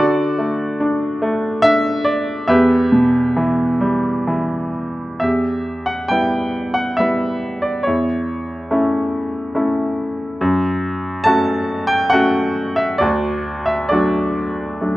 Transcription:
grand piano
Already playing: D3 F#4 A4 D5
0.38 A3
0.80 D4
1.22 A3
1.62 D4 E5
2.05 D5
2.48 E2 G4 B4 E5
2.92 B2
3.37 E3
3.81 G3
4.27 E3
5.20 E2 G4 E5
5.86 F#5
6.08 G3 B3 E4 G5
6.74 F#5
6.97 G3 B3 E4 E5
7.62 D5
7.83 E2 E4 C#5
8.71 A3 C#4 E4
9.55 A3 C#4 E4
10.41 F#2
11.24 A3 C#4 F#4 A5
11.87 G5
12.10 A3 C#4 F#4 F#5
12.76 E5
12.98 D2 F#4 D5
13.66 E5
13.89 F#3 A3 D4 F#4 D5
14.81 F#3 A3 D4

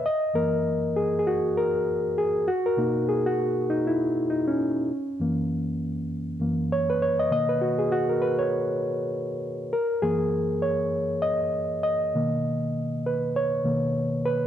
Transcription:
reed electric piano
0.06 D#5
0.34 F#2 E3 A#3 A#4
0.96 G#4
1.19 G#4
1.27 F#4
1.57 A#4
2.18 G#4
2.48 F#4
2.66 A#4
2.77 B2 A#3 D#4
3.09 G#4
3.26 F#4
3.70 D#4
3.87 E4
4.30 D#4
4.48 C#4
5.20 F#2 E3 A#3
6.40 F#2 E3 A#3
6.72 C#5
6.90 B4
7.02 C#5
7.19 D#5
7.31 B2 D#3 A#3 D#5
7.49 B4
7.61 F#4
7.79 G#4
7.92 F#4
8.09 A#4
8.22 B4
8.39 C#5
9.73 A#4
10.02 F#2 E3 A#3 G#4
10.62 C#5
11.22 D#5
11.83 D#5
12.15 B2 D#3 A#3
13.06 B4
13.36 C#5
13.65 B2 D#3 A#3
14.26 B4

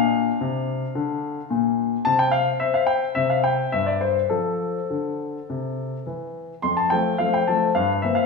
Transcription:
grand piano
Already playing: A#2 D4 F5
0.41 C3
0.95 D3
1.50 A#2
2.05 C3 C4 A5
2.19 G5
2.31 F5
2.60 C4 E5
2.74 F5
2.87 G5
3.15 C3 C4 E5
3.30 F5
3.44 G5
3.72 G2 E5
3.86 D5
4.01 C5
4.30 F3 C4 A4
4.90 D3
5.50 C3
6.06 E3
6.62 F2 C6
6.77 A5
6.90 F3 A3 C4 G5
7.18 F3 A3 C4 F5
7.34 G5
7.47 F3 A3 C4 A5
7.75 G2 F5
8.02 E3 A#3 C4 E5
8.15 F5

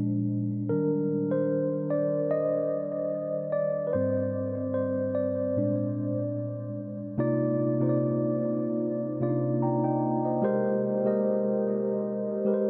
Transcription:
tine electric piano
Already playing: A#2 G#3 D4
0.69 D#3 G3 D4 A#4
1.31 C5
1.90 D5
2.31 D#5
3.52 D5
3.87 B4
3.93 G#2 G3 C4 C5
4.74 C5
5.15 D5
5.57 A#2 G#3 D4
7.18 C3 A#3 D#4 F4 D5
7.80 C3 A#3 D#4 F4 C5
7.89 D5
9.21 C3 A#3 D4 F4 D5
9.28 D#4
9.62 G5 A#5
9.84 D#5 G5
10.25 C5 D#5
10.42 G#3 G4 A#4 C5
11.05 G#3 G4 A#4 D#5
12.45 G#3 G4 A#4 B4
12.54 C5

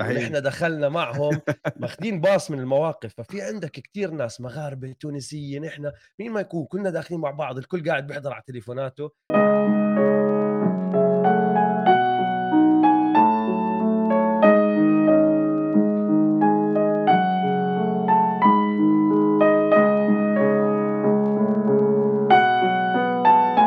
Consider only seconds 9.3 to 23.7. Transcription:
grand piano
9.34 C#2 D#5
9.66 G#2
9.96 C#3 C#5
10.62 F#2
10.93 C#3 E5
11.24 A3 F#5
11.55 G#5
11.86 B2 F#5
12.19 F#3
12.51 D#4
12.83 G#5
13.15 A2 A5
13.47 F#3
13.80 A3
14.10 C#5
14.42 G#2 D#5
14.76 D#3
15.07 C#4 D#5
15.74 G#2
16.07 D#3
16.41 G#3 G#5
16.75 D#5
17.07 F#2 F#5
17.43 C#3
17.76 A3
18.08 A5
18.42 G#2 B5
18.78 D#3
19.10 G#3
19.41 D#5
19.71 C#2 D#5
20.07 G#2
20.36 C#3 C#5
21.03 C#2
21.36 A2
21.67 C#3
22.30 B2 F#5
22.62 F#3
22.94 B3
23.25 A5
23.56 A2 G#5

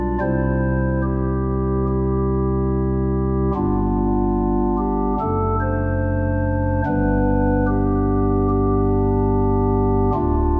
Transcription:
pipe organ
Already playing: B1 B2 G3 D4 F4 D5
0.20 C2 C3 G3 C4 E4 C5
1.03 G4
1.88 G4
3.55 G1 G2 G3 B3 D4 F4
4.79 G4
5.20 F#1 F#2 A3 D4 A4
5.60 C5
6.86 G1 G2 G3 B3 D4 B4
7.68 G4
8.50 G4
10.14 D1 D2 A3 D4 F4

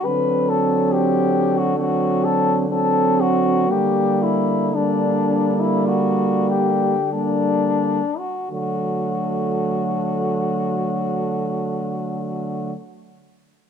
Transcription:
french horn
0.05 D3 F#3 C4 B4
0.50 A4
0.93 G4
1.58 F#4
1.78 F#3 C4 F#4
2.25 A4
2.70 F#3 C4 A4
3.21 F#4
3.69 D3 G3 A#3 G4
4.23 E4
4.74 G3 A#3 D4
5.60 E4
5.88 F#4
6.49 G4
7.12 G3 A#3 D4
8.19 F#4
8.52 D3 F#3 A3 F#4

